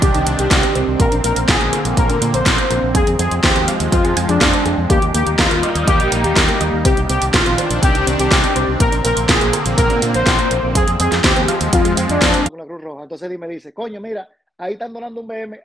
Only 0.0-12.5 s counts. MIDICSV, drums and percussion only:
0, 0, Header, 1, 2, 480
1, 0, Start_track
1, 0, Tempo, 487805
1, 981, Time_signature, 4, 2, 24, 8
1, 12292, End_track
2, 0, Start_track
2, 0, Title_t, "Drums"
2, 21, Note_on_c, 9, 36, 124
2, 22, Note_on_c, 9, 42, 91
2, 119, Note_off_c, 9, 36, 0
2, 120, Note_off_c, 9, 42, 0
2, 142, Note_on_c, 9, 42, 39
2, 241, Note_off_c, 9, 42, 0
2, 262, Note_on_c, 9, 42, 65
2, 360, Note_off_c, 9, 42, 0
2, 382, Note_on_c, 9, 42, 36
2, 480, Note_off_c, 9, 42, 0
2, 501, Note_on_c, 9, 36, 115
2, 503, Note_on_c, 9, 38, 118
2, 503, Note_on_c, 9, 42, 91
2, 599, Note_off_c, 9, 36, 0
2, 601, Note_off_c, 9, 38, 0
2, 601, Note_off_c, 9, 42, 0
2, 623, Note_on_c, 9, 42, 39
2, 721, Note_off_c, 9, 42, 0
2, 742, Note_on_c, 9, 42, 39
2, 841, Note_off_c, 9, 42, 0
2, 981, Note_on_c, 9, 36, 115
2, 982, Note_on_c, 9, 42, 88
2, 1079, Note_off_c, 9, 36, 0
2, 1080, Note_off_c, 9, 42, 0
2, 1102, Note_on_c, 9, 42, 37
2, 1200, Note_off_c, 9, 42, 0
2, 1221, Note_on_c, 9, 42, 63
2, 1320, Note_off_c, 9, 42, 0
2, 1342, Note_on_c, 9, 42, 37
2, 1440, Note_off_c, 9, 42, 0
2, 1461, Note_on_c, 9, 36, 123
2, 1463, Note_on_c, 9, 38, 121
2, 1463, Note_on_c, 9, 42, 91
2, 1559, Note_off_c, 9, 36, 0
2, 1561, Note_off_c, 9, 38, 0
2, 1561, Note_off_c, 9, 42, 0
2, 1582, Note_on_c, 9, 42, 37
2, 1681, Note_off_c, 9, 42, 0
2, 1701, Note_on_c, 9, 42, 62
2, 1800, Note_off_c, 9, 42, 0
2, 1822, Note_on_c, 9, 42, 38
2, 1920, Note_off_c, 9, 42, 0
2, 1941, Note_on_c, 9, 36, 127
2, 1941, Note_on_c, 9, 42, 88
2, 2039, Note_off_c, 9, 36, 0
2, 2040, Note_off_c, 9, 42, 0
2, 2062, Note_on_c, 9, 42, 39
2, 2161, Note_off_c, 9, 42, 0
2, 2183, Note_on_c, 9, 42, 62
2, 2281, Note_off_c, 9, 42, 0
2, 2302, Note_on_c, 9, 42, 37
2, 2401, Note_off_c, 9, 42, 0
2, 2420, Note_on_c, 9, 36, 121
2, 2422, Note_on_c, 9, 38, 127
2, 2422, Note_on_c, 9, 42, 90
2, 2519, Note_off_c, 9, 36, 0
2, 2521, Note_off_c, 9, 38, 0
2, 2521, Note_off_c, 9, 42, 0
2, 2542, Note_on_c, 9, 42, 39
2, 2641, Note_off_c, 9, 42, 0
2, 2662, Note_on_c, 9, 42, 36
2, 2760, Note_off_c, 9, 42, 0
2, 2901, Note_on_c, 9, 36, 117
2, 2901, Note_on_c, 9, 42, 87
2, 2999, Note_off_c, 9, 36, 0
2, 3000, Note_off_c, 9, 42, 0
2, 3022, Note_on_c, 9, 42, 37
2, 3120, Note_off_c, 9, 42, 0
2, 3142, Note_on_c, 9, 42, 62
2, 3240, Note_off_c, 9, 42, 0
2, 3262, Note_on_c, 9, 42, 38
2, 3360, Note_off_c, 9, 42, 0
2, 3381, Note_on_c, 9, 36, 124
2, 3382, Note_on_c, 9, 38, 115
2, 3382, Note_on_c, 9, 42, 85
2, 3479, Note_off_c, 9, 36, 0
2, 3480, Note_off_c, 9, 38, 0
2, 3480, Note_off_c, 9, 42, 0
2, 3501, Note_on_c, 9, 42, 34
2, 3599, Note_off_c, 9, 42, 0
2, 3621, Note_on_c, 9, 42, 61
2, 3719, Note_off_c, 9, 42, 0
2, 3741, Note_on_c, 9, 42, 37
2, 3839, Note_off_c, 9, 42, 0
2, 3861, Note_on_c, 9, 36, 119
2, 3862, Note_on_c, 9, 42, 86
2, 3959, Note_off_c, 9, 36, 0
2, 3960, Note_off_c, 9, 42, 0
2, 3982, Note_on_c, 9, 42, 38
2, 4081, Note_off_c, 9, 42, 0
2, 4101, Note_on_c, 9, 42, 61
2, 4200, Note_off_c, 9, 42, 0
2, 4222, Note_on_c, 9, 42, 36
2, 4320, Note_off_c, 9, 42, 0
2, 4341, Note_on_c, 9, 36, 116
2, 4342, Note_on_c, 9, 38, 124
2, 4342, Note_on_c, 9, 42, 85
2, 4439, Note_off_c, 9, 36, 0
2, 4440, Note_off_c, 9, 38, 0
2, 4440, Note_off_c, 9, 42, 0
2, 4462, Note_on_c, 9, 42, 36
2, 4561, Note_off_c, 9, 42, 0
2, 4582, Note_on_c, 9, 42, 36
2, 4680, Note_off_c, 9, 42, 0
2, 4821, Note_on_c, 9, 36, 118
2, 4822, Note_on_c, 9, 42, 87
2, 4919, Note_off_c, 9, 36, 0
2, 4921, Note_off_c, 9, 42, 0
2, 4942, Note_on_c, 9, 42, 36
2, 5041, Note_off_c, 9, 42, 0
2, 5063, Note_on_c, 9, 42, 62
2, 5161, Note_off_c, 9, 42, 0
2, 5182, Note_on_c, 9, 42, 36
2, 5280, Note_off_c, 9, 42, 0
2, 5301, Note_on_c, 9, 36, 113
2, 5302, Note_on_c, 9, 38, 119
2, 5302, Note_on_c, 9, 42, 86
2, 5400, Note_off_c, 9, 36, 0
2, 5400, Note_off_c, 9, 38, 0
2, 5400, Note_off_c, 9, 42, 0
2, 5422, Note_on_c, 9, 42, 37
2, 5521, Note_off_c, 9, 42, 0
2, 5543, Note_on_c, 9, 42, 59
2, 5641, Note_off_c, 9, 42, 0
2, 5663, Note_on_c, 9, 42, 36
2, 5761, Note_off_c, 9, 42, 0
2, 5781, Note_on_c, 9, 36, 122
2, 5782, Note_on_c, 9, 42, 88
2, 5879, Note_off_c, 9, 36, 0
2, 5880, Note_off_c, 9, 42, 0
2, 5903, Note_on_c, 9, 42, 37
2, 6001, Note_off_c, 9, 42, 0
2, 6022, Note_on_c, 9, 42, 62
2, 6121, Note_off_c, 9, 42, 0
2, 6143, Note_on_c, 9, 42, 36
2, 6242, Note_off_c, 9, 42, 0
2, 6261, Note_on_c, 9, 36, 113
2, 6263, Note_on_c, 9, 38, 119
2, 6263, Note_on_c, 9, 42, 90
2, 6359, Note_off_c, 9, 36, 0
2, 6361, Note_off_c, 9, 38, 0
2, 6361, Note_off_c, 9, 42, 0
2, 6382, Note_on_c, 9, 42, 38
2, 6480, Note_off_c, 9, 42, 0
2, 6501, Note_on_c, 9, 42, 36
2, 6600, Note_off_c, 9, 42, 0
2, 6741, Note_on_c, 9, 36, 109
2, 6741, Note_on_c, 9, 42, 95
2, 6839, Note_off_c, 9, 36, 0
2, 6839, Note_off_c, 9, 42, 0
2, 6861, Note_on_c, 9, 42, 37
2, 6959, Note_off_c, 9, 42, 0
2, 6982, Note_on_c, 9, 42, 64
2, 7080, Note_off_c, 9, 42, 0
2, 7101, Note_on_c, 9, 42, 39
2, 7200, Note_off_c, 9, 42, 0
2, 7221, Note_on_c, 9, 36, 114
2, 7221, Note_on_c, 9, 38, 112
2, 7221, Note_on_c, 9, 42, 89
2, 7319, Note_off_c, 9, 36, 0
2, 7320, Note_off_c, 9, 38, 0
2, 7320, Note_off_c, 9, 42, 0
2, 7342, Note_on_c, 9, 42, 36
2, 7440, Note_off_c, 9, 42, 0
2, 7462, Note_on_c, 9, 42, 63
2, 7560, Note_off_c, 9, 42, 0
2, 7582, Note_on_c, 9, 42, 39
2, 7680, Note_off_c, 9, 42, 0
2, 7701, Note_on_c, 9, 36, 117
2, 7702, Note_on_c, 9, 42, 93
2, 7799, Note_off_c, 9, 36, 0
2, 7801, Note_off_c, 9, 42, 0
2, 7823, Note_on_c, 9, 42, 39
2, 7922, Note_off_c, 9, 42, 0
2, 7944, Note_on_c, 9, 42, 62
2, 8042, Note_off_c, 9, 42, 0
2, 8063, Note_on_c, 9, 42, 37
2, 8162, Note_off_c, 9, 42, 0
2, 8181, Note_on_c, 9, 36, 115
2, 8182, Note_on_c, 9, 38, 115
2, 8182, Note_on_c, 9, 42, 89
2, 8279, Note_off_c, 9, 36, 0
2, 8281, Note_off_c, 9, 38, 0
2, 8281, Note_off_c, 9, 42, 0
2, 8303, Note_on_c, 9, 42, 39
2, 8401, Note_off_c, 9, 42, 0
2, 8422, Note_on_c, 9, 42, 40
2, 8520, Note_off_c, 9, 42, 0
2, 8661, Note_on_c, 9, 36, 112
2, 8661, Note_on_c, 9, 42, 95
2, 8759, Note_off_c, 9, 36, 0
2, 8760, Note_off_c, 9, 42, 0
2, 8781, Note_on_c, 9, 42, 39
2, 8880, Note_off_c, 9, 42, 0
2, 8902, Note_on_c, 9, 42, 66
2, 9000, Note_off_c, 9, 42, 0
2, 9021, Note_on_c, 9, 42, 40
2, 9120, Note_off_c, 9, 42, 0
2, 9141, Note_on_c, 9, 36, 115
2, 9141, Note_on_c, 9, 38, 109
2, 9141, Note_on_c, 9, 42, 94
2, 9239, Note_off_c, 9, 36, 0
2, 9239, Note_off_c, 9, 38, 0
2, 9239, Note_off_c, 9, 42, 0
2, 9262, Note_on_c, 9, 42, 38
2, 9360, Note_off_c, 9, 42, 0
2, 9381, Note_on_c, 9, 42, 67
2, 9480, Note_off_c, 9, 42, 0
2, 9502, Note_on_c, 9, 42, 42
2, 9600, Note_off_c, 9, 42, 0
2, 9621, Note_on_c, 9, 36, 113
2, 9622, Note_on_c, 9, 42, 96
2, 9719, Note_off_c, 9, 36, 0
2, 9721, Note_off_c, 9, 42, 0
2, 9742, Note_on_c, 9, 42, 43
2, 9841, Note_off_c, 9, 42, 0
2, 9862, Note_on_c, 9, 42, 66
2, 9961, Note_off_c, 9, 42, 0
2, 9982, Note_on_c, 9, 42, 38
2, 10081, Note_off_c, 9, 42, 0
2, 10101, Note_on_c, 9, 36, 109
2, 10102, Note_on_c, 9, 38, 110
2, 10102, Note_on_c, 9, 42, 97
2, 10200, Note_off_c, 9, 36, 0
2, 10200, Note_off_c, 9, 38, 0
2, 10200, Note_off_c, 9, 42, 0
2, 10221, Note_on_c, 9, 42, 41
2, 10320, Note_off_c, 9, 42, 0
2, 10342, Note_on_c, 9, 42, 39
2, 10440, Note_off_c, 9, 42, 0
2, 10581, Note_on_c, 9, 36, 107
2, 10581, Note_on_c, 9, 42, 97
2, 10680, Note_off_c, 9, 36, 0
2, 10680, Note_off_c, 9, 42, 0
2, 10701, Note_on_c, 9, 42, 41
2, 10800, Note_off_c, 9, 42, 0
2, 10821, Note_on_c, 9, 42, 68
2, 10919, Note_off_c, 9, 42, 0
2, 10941, Note_on_c, 9, 38, 34
2, 10941, Note_on_c, 9, 42, 41
2, 11039, Note_off_c, 9, 38, 0
2, 11039, Note_off_c, 9, 42, 0
2, 11061, Note_on_c, 9, 36, 115
2, 11061, Note_on_c, 9, 38, 108
2, 11061, Note_on_c, 9, 42, 96
2, 11159, Note_off_c, 9, 36, 0
2, 11159, Note_off_c, 9, 38, 0
2, 11159, Note_off_c, 9, 42, 0
2, 11181, Note_on_c, 9, 42, 39
2, 11280, Note_off_c, 9, 42, 0
2, 11301, Note_on_c, 9, 42, 68
2, 11399, Note_off_c, 9, 42, 0
2, 11422, Note_on_c, 9, 42, 40
2, 11520, Note_off_c, 9, 42, 0
2, 11540, Note_on_c, 9, 42, 97
2, 11541, Note_on_c, 9, 36, 116
2, 11639, Note_off_c, 9, 36, 0
2, 11639, Note_off_c, 9, 42, 0
2, 11661, Note_on_c, 9, 42, 41
2, 11760, Note_off_c, 9, 42, 0
2, 11781, Note_on_c, 9, 42, 66
2, 11880, Note_off_c, 9, 42, 0
2, 11901, Note_on_c, 9, 42, 40
2, 12000, Note_off_c, 9, 42, 0
2, 12021, Note_on_c, 9, 36, 112
2, 12022, Note_on_c, 9, 38, 121
2, 12022, Note_on_c, 9, 42, 102
2, 12119, Note_off_c, 9, 36, 0
2, 12120, Note_off_c, 9, 38, 0
2, 12120, Note_off_c, 9, 42, 0
2, 12141, Note_on_c, 9, 42, 42
2, 12240, Note_off_c, 9, 42, 0
2, 12261, Note_on_c, 9, 42, 40
2, 12292, Note_off_c, 9, 42, 0
2, 12292, End_track
0, 0, End_of_file